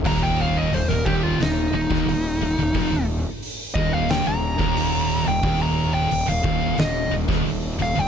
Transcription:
<<
  \new Staff \with { instrumentName = "Lead electric guitar" } { \time 4/4 \key ees \major \tempo 4 = 89 bes''16 g''16 f''16 ees''16 c''16 bes'16 g'16 f'16 ees'8 ees'4.~ | ees'8 r4 ees''16 f''16 g''16 bes''4. g''16~ | g''16 bes''8 g''8 f''8. ees''8 r4 f''16 g''16 | }
  \new Staff \with { instrumentName = "Distorted electric guitar" } { \clef bass \time 4/4 \key ees \major ees,4 ees,16 ees,16 ees,8 ees,8 ees,16 ees,16 ees,8 ees,16 ees,16 | f,16 ees,8 r8. ees,8. ees,8 ees,4 ees,16 | ees,4 ees,16 ees,16 ees,8 ees,8 ees,16 ees,16 ees,8 ees,16 ees,16 | }
  \new Staff \with { instrumentName = "Distorted electric guitar" } { \clef bass \time 4/4 \key ees \major ees,4 ees,16 ees,16 ees,8 ees,8 ees,16 ees,16 ees,8 ees,16 ees,16 | f,16 ees,8 r8. ees,8. ees,8 ees,4 ees,16 | ees,4 ees,16 ees,16 ees,8 ees,8 ees,16 ees,16 ees,8 ees,16 ees,16 | }
  \new Staff \with { instrumentName = "Distorted electric guitar" } { \clef bass \time 4/4 \key ees \major ees,4 ees,16 ees,16 ees,8 ees,8 ees,16 ees,16 ees,8 ees,16 ees,16 | f,16 ees,8 r8. ees,8. ees,8 ees,4 ees,16 | ees,4 ees,16 ees,16 ees,8 ees,8 ees,16 ees,16 ees,8 ees,16 ees,16 | }
  \new Staff \with { instrumentName = "Fingered electric bass" } { \clef bass \time 4/4 \key ees \major ees,,4 ees,,16 ees,,16 ees,,8 ees,,8 ees,,16 ees,,16 ees,,8 ees,,16 ees,,16 | f,,16 ees,,8 r8. ees,,8. ees,,8 ees,,4 ees,,16 | ees,,4 ees,,16 ees,,16 ees,,8 ees,,8 ees,,16 ees,,16 ees,,8 ees,,16 ees,,16 | }
  \new DrumStaff \with { instrumentName = "Drums" } \drummode { \time 4/4 <cymc hho bd>4 hho8 bd8 <hho sn>8. <bd sn>16 hho4 | <hho bd>4 hho8 bd8 <hho sn>8. bd16 hho4 | <hho bd>4 hho8 bd8 <hho sn>8. <bd sn>16 hho4 | }
>>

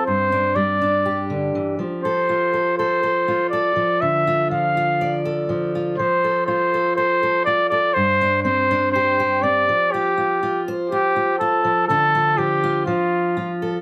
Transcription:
<<
  \new Staff \with { instrumentName = "Trumpet" } { \time 4/4 \key f \major \tempo 4 = 122 c''4 d''4. r4. | c''4. c''4. d''4 | e''4 f''4. r4. | c''4 c''4 c''4 d''8 d''8 |
c''4 c''4 c''4 d''4 | g'4. r8 g'4 a'4 | a'4 g'4 f'4. r8 | }
  \new Staff \with { instrumentName = "Steel-string acoustic guitar" } { \time 4/4 \key f \major << { r8 d'4 d'8 g'2 | a'4 a'8 a'8 a'4 a'8 r8 | r8 f'4 f'8 d''8 a'4 f'8 | r8 a'4 a'8 a'8 a'4 a'8 |
r8 d'4 d'8 g'8 g'4 r8 | f'8 r8 f'8 c''8 f'8 r8 f'8 r8 | <f f'>8 f'4 f'8 r4. a'8 | } \\ { g,4 g4. d8 e8 f8~ | f8 f'2 f'4 f8 | d4 f2 f4 | f4 f'2 f'4 |
g,4 c'2 c'8 f8~ | f8 f'8 r4. f'8 r8 f8 | d4 f4 f4 f'4 | } >> }
>>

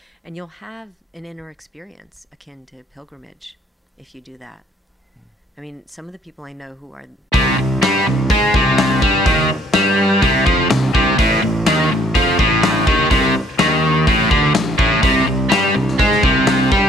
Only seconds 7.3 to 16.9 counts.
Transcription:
<<
  \new Staff \with { instrumentName = "Overdriven electric guitar" } { \clef bass \time 4/4 \key c \dorian \tempo 4 = 125 c8 c8 g8 c8 aes8 c4 g8 | ees8 r8 g4 c8 f8 c8 c8 | a,8 a,8 ees8 a,8 f8 a,4 ees8 | c8 r8 ees4 a,8 d8 a,8 a,8 |
c8 c8 g8 c8 aes8 c4 g8 | }
  \new Staff \with { instrumentName = "Fingered electric bass" } { \clef bass \time 4/4 \key c \dorian c,8 c,8 g,8 c,8 aes,8 c,4 g,8 | ees,8 r8 g,4 c,8 f,8 c,8 c,8 | a,,8 a,,8 ees,8 a,,8 f,8 a,,4 ees,8 | c,8 r8 ees,4 a,,8 d,8 a,,8 a,,8 |
c,8 c,8 g,8 c,8 aes,8 c,4 g,8 | }
  \new DrumStaff \with { instrumentName = "Drums" } \drummode { \time 4/4 <hho bd>4 <hho sn>4 <hho bd>8 bd8 <hho sn>8 bd8 | <hho bd>4 <hho sn>4 <hho bd>8 bd8 <hho sn>8 bd8 | <hho bd>4 <hho sn>4 <hho bd>8 bd8 <hho sn>8 bd8 | <hho bd>4 <hho sn>4 <hho bd>8 bd8 <hho sn>8 bd8 |
<hho bd>4 <hho sn>8. sn16 <hho bd>16 sn16 bd8 <hho sn>8 bd8 | }
>>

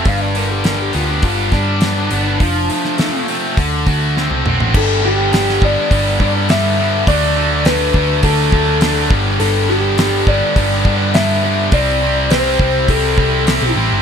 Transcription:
<<
  \new Staff \with { instrumentName = "Electric slide guitar" } { \time 4/4 \key g \mixolydian \tempo 4 = 103 r1 | r1 | \key g \major a'8 g'4 d''4. e''4 | d''4 b'4 a'4. r8 |
a'8 g'4 d''4. e''4 | d''4 c''4 a'4. r8 | }
  \new Staff \with { instrumentName = "Lead electric guitar" } { \time 4/4 \key g \mixolydian f''16 d''16 bes'16 g'16 bes'16 g'16 f'16 d'16 f'8 d'4.~ | d'4. r2 r8 | \key g \major r1 | r1 |
r1 | r1 | }
  \new Staff \with { instrumentName = "Distorted electric guitar" } { \clef bass \time 4/4 \key g \mixolydian g,8 d8 g8 b8 g8 d'8 b8 d'8 | f8 f8 a8 c'8 d8 fis'8 c'8 fis'8 | \key g \major <g, d g b d'>8 <g, d g b d'>8 <g, d g b d'>8 <g, d g b d'>8 <g, d g b d'>8 <g, d g b d'>8 <g, d g b d'>8 <g, d g b d'>8 | <d fis a d'>8 <d fis a d'>8 <d fis a d'>8 <d fis a d'>8 <d fis a d'>8 <d fis a d'>8 <d fis a d'>8 <g, d g b d'>8 |
<g, d g b d'>8 <g, d g b d'>8 <g, d g b d'>8 <g, d g b d'>8 <g, d g b d'>8 <g, d g b d'>8 <g, d g b d'>8 <g, d g b d'>8 | <c g c' e'>8 <c g c' e'>8 <c g c' e'>8 <c g c' e'>8 <c g c' e'>8 <c g c' e'>8 <c g c' e'>8 <c g c' e'>8 | }
  \new Staff \with { instrumentName = "Distorted electric guitar" } { \clef bass \time 4/4 \key g \mixolydian g,8 g8 d8 g8 d'8 g8 d8 b8 | f8 a8 f8 a8 d8 a8 d8 c'8 | \key g \major <g, d g>8 <g, d g>8 <g, d g>8 <g, d g>8 <g, d g>8 <g, d g>8 <g, d g>8 <g, d g>8 | <d a d'>8 <d a d'>8 <d a d'>8 <d a d'>8 <d a d'>8 <d a d'>8 <d a d'>8 <g, d g>8 |
<g, d g>8 <g, d g>8 <g, d g>8 <g, d g>8 <g, d g>8 <g, d g>8 <g, d g>8 <g, d g>8 | <c g c'>8 <c g c'>8 <c g c'>8 <c g c'>8 <c g c'>8 <c g c'>8 <c g c'>8 <c g c'>8 | }
  \new Staff \with { instrumentName = "Picked electric bass" } { \clef bass \time 4/4 \key g \mixolydian g,,4. d,8 g,,8 g,4 g,,8 | f,,8 r4. d,8 d,8. c,16 b,,16 a,,16 | \key g \major g,,4. g,,16 r16 g,,8 g,4. | d,4. d,8 d,8 d,4 g,,8 |
g,,4. g,,16 r16 g,,8 g,4. | c,4. c,8 c,8 c,8. b,,16 a,,16 g,,16 | }
  \new DrumStaff \with { instrumentName = "Drums" } \drummode { \time 4/4 <hho bd>8 hho8 <hho sn>8 hho8 <hho bd>8 <hho bd sn>8 <hho sn>8 hho8 | <hho bd>8 hho16 sn16 <hho sn>8 hho8 <hho bd>8 <hho bd>8 sn16 tommh16 toml16 tomfh16 | <cymc bd>4 <hho sn>16 sn16 bd8 <hho bd>8 bd8 <hho sn>4 | <hho bd>4 <hho sn>8 bd8 <hho bd>8 bd8 <hho sn>8 bd8 |
hho4 <hho sn>8 bd8 <hho bd>8 bd8 <hho sn>4 | <hho bd>4 <hho sn>8 bd8 <hho bd>8 bd8 <hho sn>4 | }
>>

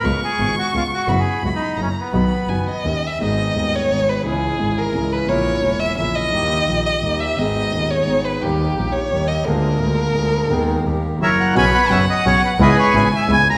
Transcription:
<<
  \new Staff \with { instrumentName = "Violin" } { \time 3/4 \key b \major \tempo 4 = 172 cis'''2. | b''2 ais''4 | b''4 gis''8 dis''4 e''8 | \key gis \minor dis''4. cis''4 b'8 |
gis'4. ais'4 b'8 | cis''4. e''8 e''8 dis''8~ | dis''4. dis''4 e''8 | dis''4. cis''4 b'8 |
g'4. cis''4 dis''8 | ais'2.~ | ais'2 r4 | \key b \major b''4 fis''2 |
gis''2. | }
  \new Staff \with { instrumentName = "Bandoneon" } { \time 3/4 \key b \major << { ais'8 gis'4 fis'8 eis'8 fis'8~ | fis'16 gis'8. fis'16 dis'8. cis'8 b8~ | b2 r4 | \key gis \minor r2. |
r2. | r2. | r2. | r2. |
r2. | r2. | r2 e''8 fis''8 | \key b \major gis''8 fis''8 e''8 dis''8 cis''8 b'8 |
dis''8 cis''8 gis''8 e''8 gis''8 ais''8 | } \\ { r2. | r2. | r2. | r2. |
r2. | r2. | r2. | r2. |
r2. | r2. | r2 <ais' cis''>4 | <b' cis''>4. r4. |
<gis' b'>4. r4. | } >> }
  \new Staff \with { instrumentName = "Bandoneon" } { \time 3/4 \key b \major r2. | r2. | r2. | \key gis \minor <b dis' gis'>4 <b dis' gis'>4 <b dis' gis'>4 |
<cis' e' gis'>4 <cis' e' gis'>4 <cis' e' gis'>4 | <cis' e' ais'>4 <cis' e' ais'>4 <cis' e' ais'>4 | <ais dis' g'>4 <ais dis' g'>4 <ais dis' g'>4 | <b dis' gis'>4 <b dis' gis'>4 <b dis' gis'>4 |
<ais dis' g'>4 <ais dis' g'>4 <ais dis' g'>4 | <ais d' gis'>4 <ais d' gis'>4 <ais d' gis'>4 | <b dis' gis'>4 <ais dis' g'>4 <ais e' fis'>4 | \key b \major <b cis' fis'>8 r8 <b cis' fis'>8 r8 <b cis' fis'>8 r8 |
<b cis' e'>8 r8 <b cis' e'>8 r8 <b cis' e'>8 r8 | }
  \new Staff \with { instrumentName = "Grand piano" } { \clef bass \time 3/4 \key b \major <cis, cis gis b eis'>8 r8 <gis,, gis, cis gis b eis'>8 r8 <cis, cis gis b eis'>8 r8 | <fis, cis fis b e'>8 r8 <cis, cis fis b e'>8 r8 <fis, cis fis ais e'>8 r8 | <b,, b, dis fis b fis'>8 r8 <fis,, fis, dis fis b fis'>8 r8 <dis, dis ais cis' g'>8 r8 | \key gis \minor <gis,, gis, dis gis b gis'>4 <dis,, dis, dis gis b gis'>4 <gis,, gis, dis gis b gis'>4 |
<cis, cis e gis e'>4 <gis,, gis, cis e gis e'>4 <cis, cis e gis e'>4 | <ais,, ais, cis e ais e'>4 <e,, e, cis e ais e'>4 <ais,, ais, cis e ais e'>4 | <dis, dis g ais g'>4 <ais,, ais, dis g ais g'>4 <dis, dis g ais g'>4 | <gis,, gis, dis gis b gis'>4 <dis,, dis, dis gis b gis'>4 <gis,, gis, dis gis b gis'>4 |
<dis, dis g ais g'>4 <ais,, ais, dis g ais g'>4 <dis, dis g ais g'>4 | <d, d gis ais eis'>4 <d, d gis ais eis'>4 <d, d gis ais eis'>4 | <dis, dis gis b gis'>4 <dis, dis g ais g'>4 <fis, cis fis ais e'>4 | \key b \major <b,, b, cis fis b fis'>8 r8 <fis,, fis, cis fis b fis'>8 r8 <b,, b, cis fis b fis'>8 r8 |
<cis, cis gis b e'>8 r8 <gis,, gis, cis gis b e'>8 r8 <cis, cis gis b e'>8 r32 cis,32 r16 | }
  \new Staff \with { instrumentName = "Double bass" } { \clef bass \time 3/4 \key b \major cis,8 r8 gis,,8 r8 cis,8 r8 | fis,,8 r8 cis,8 r8 fis,,8 r8 | b,,8 r8 fis,,8 r8 dis,8 r8 | \key gis \minor gis,,4 dis,4 gis,,4 |
cis,4 gis,,4 cis,4 | ais,,4 e,,4 ais,,4 | dis,4 ais,,4 dis,4 | gis,,4 dis,4 gis,,4 |
dis,4 ais,,4 dis,4 | d,4 d,4 d,4 | dis,4 dis,4 fis,,4 | \key b \major b,,8 r8 fis,,8 r8 b,,8 r8 |
cis,8 r8 gis,,8 r8 cis,8 d,8 | }
>>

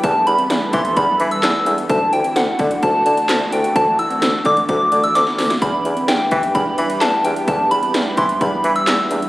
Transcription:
<<
  \new Staff \with { instrumentName = "Soft synth lead" } { \time 4/4 \key e \minor \tempo 4 = 129 a''8 b''4 c'''8 b''8. e'''16 e'''8. r16 | a''8 g''8 fis''4 a''8 a''4 g''8 | a''8 e'''4 d'''8 d'''8. e'''16 d'''8. r16 | b''4 g''4 b''8 b''8 a''8 g''8 |
a''8 b''4 c'''8 b''8. e'''16 e'''8. r16 | }
  \new Staff \with { instrumentName = "Synth arpeggio sound" } { \time 4/4 \key e \minor r16 d'16 e'16 c'16 d'16 e'8 d'16 d'16 e'16 d'8 e'16 e'16 d'16 e'16 | r16 d'16 e'16 c'16 d'16 e'8 d'16 d'16 fis'16 d'8 fis'16 fis'16 e'16 fis'16 | r16 d'16 e'16 c'16 d'16 e'8 d'16 d'16 fis'16 d'8 fis'16 fis'16 e'16 fis'16 | r16 d'16 e'16 c'16 d'16 e'8 d'16 d'16 e'16 d'8 e'16 e'16 d'16 e'16 |
r16 d'16 e'16 c'16 d'16 e'8 d'16 d'16 e'16 d'8 e'16 e'16 d'16 e'16 | }
  \new Staff \with { instrumentName = "Analog synth pad" } { \time 4/4 \key e \minor << { <g b a'>1 | <a d' fis'>1~ | <a d' fis'>1 | <g b g'>1~ |
<g b g'>1 | } \\ { e1~ | e1~ | e1~ | e1~ |
e1 | } >> }
  \new Staff \with { instrumentName = "Bassoon" } { \clef bass \time 4/4 \key e \minor e,16 r16 e,16 r16 e,16 r16 e16 r16 e,16 r16 e16 r16 e,16 r16 e,16 r16 | d,16 r16 d,16 r16 d,16 r16 d16 r16 d,16 r16 d16 r16 d,16 r16 d,16 r16 | d,16 r8. d,16 r16 d16 r16 d,16 r16 d16 r16 d,16 r16 d,16 r16 | e,16 r16 e,16 r16 e,16 r16 e16 r16 e,16 r16 e16 r16 e,16 r16 e,16 r16 |
e,16 r16 e,16 r16 e,16 r16 e16 r16 e,16 r16 e16 r16 e,16 r16 e,16 r16 | }
  \new DrumStaff \with { instrumentName = "Drums" } \drummode { \time 4/4 <hh bd>8 hh16 hh16 <hh sn>8 <hh bd>16 hh16 <hh bd>8 hh16 hh16 <hc hh sn>8 hh16 hh16 | <hh bd>8 hh16 hh16 <hh sn>8 <hh bd>16 hh16 <hh bd>8 hh16 hh16 <hc hh sn>8 hh16 hh16 | <hh bd>8 hh16 hh16 <hh sn>8 <hh bd>16 hh16 <hh bd>8 hh16 hh16 <hh sn>16 sn16 <hho sn>16 <hh sn>16 | <hh bd>8 hh16 hh16 <hh sn>8 <hh bd>16 hh16 <hh bd>8 hh16 hh16 <hc hh sn>8 hh16 hh16 |
<hh bd>8 hh16 hh16 <hh sn>8 <hh bd>16 hh16 <hh bd>8 hh16 hh16 <hc hh sn>8 hh16 hh16 | }
>>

